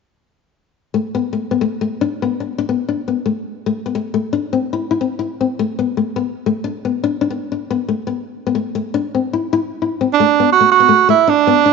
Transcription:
0.94 A3
1.15 B3
1.33 A3
1.51 B3
1.61 A3
1.81 A3
2.01 D4
2.22 B3
2.40 D4
2.58 D4
2.69 B3
2.89 D4
3.08 B3
3.26 A3
3.66 A3
3.86 B3
3.95 A3
4.14 A3
4.33 D4
4.53 C4
4.73 E4
4.91 E4
5.01 C4
5.19 E4
5.41 C4
5.59 A3
5.79 B3
5.97 A3
6.16 B3
6.46 A3
6.64 D4
6.85 B3
7.04 D4
7.21 D4
7.30 B3
7.52 D4
7.71 B3
7.89 A3
8.07 B3
8.47 B3
8.55 A3
8.75 A3
8.94 D4
9.15 C4
9.33 E4
9.53 E4
9.82 E4
10.01 C4
10.13 D4
10.20 A3
10.40 B3
10.53 F#4
10.61 A3
10.71 F#4
10.80 B3
10.89 A3
11.09 A3 E4
11.28 D4
11.47 B3
11.66 D4

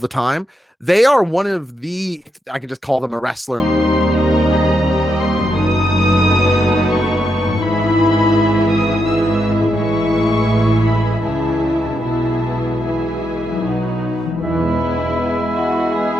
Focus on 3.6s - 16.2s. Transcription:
Already playing: D#2 D#3 G3 C4 D#4 G4 C5 C6
3.82 D#4
4.16 G3 A#4 D#5 A#5
4.52 G#4
4.86 G3 C4 G4 D#5
5.21 C6
5.37 F#2
5.42 B3
5.46 D#4
5.51 F#1 F#2 F#3 A3 B3 D#4 A4 B4
5.55 D#6
6.93 C#6
7.46 G#2
7.50 B3
7.54 E4
7.59 E3 G#4
7.63 G#1 G#2 G#3 E4 G#4 E5 B5
8.70 D#6
9.05 E3 E4 G#4 E5 E6
9.59 A2
9.64 G#3
9.68 E4
9.73 A2 C#5 C#6
9.77 A1 E3 E4 G#4 E5
10.85 B5
11.23 C#2 C#3 E3 E4 G#4 E5 A5
11.85 B2
11.89 G#3
11.94 E4
11.98 B4
12.02 B1 B2 E3 G#3 E4 G#4 E5 A5
12.84 E3 E4 G#4 E5 G#5
13.47 B2
13.52 F#3
13.56 D#4
13.60 F#3 D#4 B4
13.65 B1 B2 F#3 D#4 F#4 B4
14.25 E3
14.29 G#3
14.34 E4
14.39 E2 B4 G#5 B5
14.43 E1 E3 G#3 B3 E4 E5
14.62 G#3
14.81 B3
15.00 E4
15.19 B3
15.38 G#3
15.56 E3 F#4
15.76 G#3
15.94 B3 G#4
16.13 E4

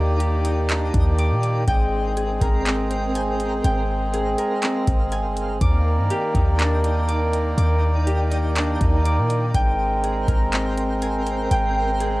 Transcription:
Already playing: D#2 D#3 A#3 D4 D#4 G4 D5 G5 D6
0.20 G4, closed hi-hat
0.44 D#4, closed hi-hat
0.69 D4, clap, closed hi-hat
0.94 D#2, kick, closed hi-hat
1.19 D6, closed hi-hat
1.31 A#2
1.43 closed hi-hat
1.68 G#1 G#3 C4 G#4 A#4 G5, kick, closed hi-hat
2.17 G#4, closed hi-hat
2.41 G#1 A#4, kick, closed hi-hat
2.66 C4, clap, closed hi-hat
2.91 closed hi-hat
3.15 G#5, closed hi-hat
3.40 closed hi-hat
3.64 G#1 G#4 F5 G5, closed hi-hat
4.14 G#4, closed hi-hat
4.38 A#4, closed hi-hat
4.63 C4, clap, closed hi-hat
4.87 G#1, kick, closed hi-hat
5.12 G#5, closed hi-hat
5.24 G1
5.37 closed hi-hat
5.61 D#2 D#3 A#3 D#4 A#4 D5 G5 D6, kick, closed hi-hat
5.98 G2
6.10 G4, closed hi-hat
6.35 D#2 D#4, kick, closed hi-hat
6.59 D4, clap, closed hi-hat
6.84 closed hi-hat
7.08 D6, closed hi-hat
7.33 closed hi-hat
7.58 D#2 D6, closed hi-hat
8.07 G4, closed hi-hat
8.31 D#4, closed hi-hat
8.56 D4, clap, closed hi-hat
8.81 D#2, kick, closed hi-hat
9.05 D6, closed hi-hat
9.18 A#2
9.30 closed hi-hat
9.54 G#1 G#3 C4 A#4 G5, kick, closed hi-hat
10.03 G#4, closed hi-hat
10.28 G#1 A#4, kick, closed hi-hat
10.53 C4, clap, closed hi-hat
10.78 closed hi-hat
11.02 G#5, closed hi-hat
11.27 closed hi-hat
11.51 G#1 G5, closed hi-hat
12.00 G#4, closed hi-hat

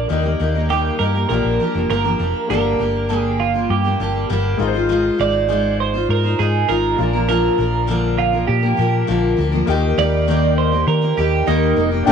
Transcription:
0.08 D#2 D#3 G3 A#3 D#4 G4
0.12 D#5
0.23 A#3 D#4 G4
0.39 D#2 G3 A#3 D#4 G4
0.54 A#3 D#4 G4
0.69 D#3 G3 A#3 D#4 G4
0.99 G2 G3 A#3 D#4 G4 A#4
1.14 A#3 D#4 G4
1.28 A#1 A#2 D3 F3 A#3 D4 F4 G4 A#4
1.32 D5
1.45 A#1
1.60 F3 A#3 D4 G4
1.74 F1 F3 A#3 D4 G4
1.90 G1 A#2 D3 F3 A#3 D4 G4 A#4
2.04 F3 A#3 D4 G4
2.19 F1 F3 A#3 D4 G4
2.47 G1 G2 D3 G3 A#3 D4 G4 A#4 D5
2.79 G1 G3 A#3 D4 G4
3.09 G2 D3 G3 A#3 D4 G4
3.16 G#4
3.40 F4
3.54 G3 A#3 D4 G4
3.70 G2 G4
3.84 G3 A#3 D4 G4
4.00 G1 G3 A#3 D4 G4
4.29 G1 G2 D3 G3 A#3 D4 G4
4.57 G#1 G#3 D#4 F4 A#4 C5
4.68 C5
4.74 D#4 F4 C5
4.89 G#3 D#4 F4 C5
5.18 G#1 G#3 D#4 F4 C5 D5
5.48 G#3 D#4 F4 C5
5.80 C5
5.94 D#4 F4 C5
6.09 G#2 A#4
6.23 D#4 F4 C5
6.39 G#2 G#3 D#4 F4 G#4 C5
6.68 G#1 G#3 D#4 F4 A#4 C5
6.96 A#1 F3 A#3 D4 F4
7.00 A#4 D5
7.13 F3 A#3 D4 A#4
7.29 A#2 D3 F3 A#3 D4 A#4
7.58 A#1 F3 A#3 D4 A#4
7.87 A#2 D3 F3 A#3 D4 A#4
8.19 F4
8.33 F3 A#3 D4 A#4
8.47 A#2 G4
8.63 F3 A#3 D4 A#4
8.77 A#2 F3 A#3 D4 A#4
9.07 A#1 A#2 D3 F3 A#3 D4 A#4
9.37 D2 F3 A#3 D4 A#4
9.52 F3 A#3 D4 A#4
9.66 D#2 D#3 G3 A#3 D#4 G4 G5
9.97 D#2 G3 A#3 D#4 G4 D5
10.27 D#3 G3 A#3 D#4 G4
10.58 C5
10.72 A#3 D#4 G4
10.87 D#3 A#4
11.02 A#3 D#4 G4
11.17 D#2 G3 A#3 D#4 G4
11.45 D#2 D#3 G3 A#3 D#4 G4 D#5
11.76 F1 G3 A#3 D#4 G4
11.92 A#3 D#4 G4
12.04 G1 G2 A#2 D3 G3 A#3 D4 G5
12.08 D3 A#3 D4 G4 A#4

